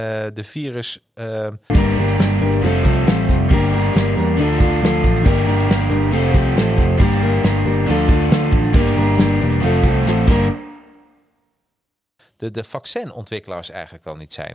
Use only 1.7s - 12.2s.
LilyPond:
<<
  \new Staff \with { instrumentName = "Overdriven electric guitar" } { \time 4/4 \key g \minor \tempo 4 = 137 <g d' g' bes'>2 <f a c' f' a'>2 | <g d' g' bes'>2 <d d' f' a'>2 | <g d' g' bes'>2 <f a c' f' a'>2 | <g d' g' bes'>2 <d d' f' a'>2 |
<g d' g' bes'>2 <f a c' f' a'>4. <g, d g bes d' bes'>8 | r1 | }
  \new Staff \with { instrumentName = "Steel-string acoustic guitar" } { \time 4/4 \key g \minor <g, d g bes d' bes'>8 <g bes d' bes'>8 <g bes d' bes'>8 <g bes d' bes'>8 <f g c' f' a'>8 <c' f' a'>8 <g c' f' a'>4 | <g, d g bes d' bes'>8 <g bes d' bes'>8 <g bes d' bes'>8 <g bes d' bes'>8 <d f d' f' a'>8 <d' f' a'>8 <f d' f' a'>4 | <g, d g bes d' bes'>8 <g bes d' bes'>8 <g bes d' bes'>8 <g bes d' bes'>8 <f c' g' a'>8 <c' g' a'>8 <f c' g' a'>4 | <g, d g bes g' bes'>8 <g bes g' bes'>8 <g bes g' bes'>8 <g bes g' bes'>8 <d f d' f' a'>8 <d' f' a'>8 <f d' f' a'>4 |
<g, d g bes d' bes'>8 <g bes d' bes'>8 <g bes d' bes'>8 <g bes d' bes'>8 <f c' f' a'>8 <c' f' a'>8 <f c' f' a'>8 <g, d g bes d' bes'>8 | r1 | }
  \new Staff \with { instrumentName = "Picked electric bass" } { \clef bass \time 4/4 \key g \minor g,,8 g,,8 g,,8 g,,8 f,,8 c,8 a,,8 f,,8 | g,,4 g,,8 e,8 d,8 d,8 d,8 a,,8 | g,,8 g,,8 g,,8 g,,8 f,,8 c,8 a,,8 f,,8 | g,,4 g,,8 g,,8 d,8 d,8 d,8 a,,8 |
g,,8 g,,8 g,,8 e,,8 f,,8 c,8 a,,8 g,,8 | r1 | }
  \new DrumStaff \with { instrumentName = "Drums" } \drummode { \time 4/4 <hh bd>8 hh16 hh16 <hh sn>8 hh16 hh16 hh8 <hh bd>8 <hh sn>8 <hh bd sn>8 | <hh bd>8 hh16 hh16 <hh sn>8 hh8 hh8 <hh bd>16 hh16 <hh sn>8 <hh bd>16 hh16 | <hh bd>8 hh16 hh16 <hh sn>8 hh16 hh16 hh8 <hh bd>8 <hh sn>8 <hh bd sn>8 | <hh bd>8 hh16 hh16 <hh sn>8 hh8 hh8 <hh bd>16 hh16 <hh sn>8 <hh bd>16 hh16 |
<hh bd>8 hh16 hh16 <hh sn>8 hh16 hh16 hh8 <hh bd>8 sn8 <cymc bd>8 | r4 r4 r4 r4 | }
>>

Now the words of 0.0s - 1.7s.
de virus, eh,